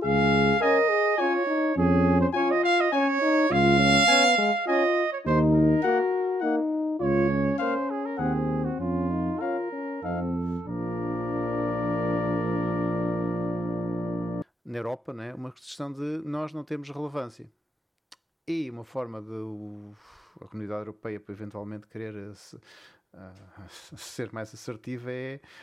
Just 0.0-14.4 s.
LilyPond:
<<
  \new Staff \with { instrumentName = "Trumpet" } { \time 3/4 \key des \major \tempo 4 = 102 r4 aes''4 aes''4 | r4 aes''4 aes''4 | r4 aes''4 aes''4 | r4 ges''4 ges''4 |
r4 f''4 ges''4 | r4 f''4 f''4 | d''2.~ | d''2. | }
  \new Staff \with { instrumentName = "Trumpet" } { \time 3/4 \key des \major f''4 ees''4 des''4 | aes'8. c''16 des''16 ees''16 f''16 ees''16 des''4 | f''2 ees''8. des''16 | c''8 bes'4. r4 |
des''4 c''8 aes'16 bes'16 aes'8. ges'16 | f'4 bes'4 a'4 | bes'2.~ | bes'2. | }
  \new Staff \with { instrumentName = "French horn" } { \time 3/4 \key des \major aes'4 bes'8 aes'8 f'8 ees'8 | des'4 f'4 des'8 ees'8 | f'8 des'8 ces'8 aes8 f'8 r8 | ees'4 ges'4 ees'4 |
f'8 des'4. c'4 | des'8 ees'8 f'8 des'8 c'8 r8 | d'2.~ | d'2. | }
  \new Staff \with { instrumentName = "Trombone" } { \time 3/4 \key des \major r4 des'4 des'4 | r4 des'4 des'4 | r4 des'4 des'4 | r4 bes4 bes4 |
r4 bes4 c'4 | r4 des'4 ees'4 | f2.~ | f2. | }
  \new Staff \with { instrumentName = "Tuba" } { \clef bass \time 3/4 \key des \major des,4 r2 | f,4 r2 | des,4 r2 | ees,4 r2 |
des,4 r4 ees,4 | f,4 r4 f,4 | bes,,2.~ | bes,,2. | }
>>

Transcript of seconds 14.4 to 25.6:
na Europa, né, uma discussão de nós não temos relevância. E uma forma de a comunidade europeia eventualmente querer eh, se, uh, ser mais assertiva é